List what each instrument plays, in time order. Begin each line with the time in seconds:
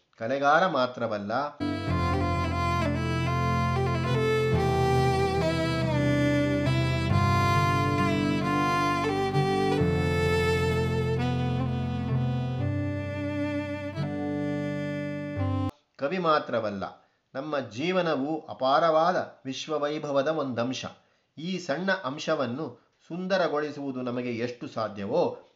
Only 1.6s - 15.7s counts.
Already playing: ambient pad G2 D3 B3, harp G2 B3 D4 G4 D5 F5, fiddle E4
1.87 harp F1 F2, ambient pad F2 C3 A3, fiddle F4
2.14 fiddle G4
2.21 fiddle F4
2.34 harp C3
2.44 fiddle E4
2.52 fiddle F4
2.79 harp A3, fiddle E4
2.85 fiddle D4
2.95 fiddle E4
3.24 harp C4, fiddle F4
3.76 fiddle G4
3.86 fiddle F4
3.95 fiddle E4
4.04 fiddle F4 B4
4.09 harp C3
4.15 fiddle A4
4.51 harp E1 E2, ambient pad E2 G3
4.57 fiddle G4
4.96 harp C3
5.37 harp E3
5.41 fiddle E4
5.81 harp G3, fiddle D4
6.65 harp C3, fiddle E4
7.09 harp G1 G2, ambient pad G2 D3 B3, fiddle F4
7.55 harp D3
7.98 harp G3, fiddle E4
8.43 harp B3, fiddle F4
9.04 fiddle A4
9.09 fiddle G4
9.33 harp D3, fiddle G4
9.71 fiddle B4
9.77 harp F1 F2, ambient pad F2 C3 A3, fiddle A4
10.25 harp C3
10.70 harp A3
11.19 fiddle B3
11.60 fiddle C4
11.65 fiddle B3
12.08 harp C3, fiddle A3
12.14 fiddle B3
12.58 harp G2, fiddle D4
13.94 harp D3, fiddle E4
13.98 harp G3 B3
14.03 fiddle D4
15.36 harp G2, fiddle C4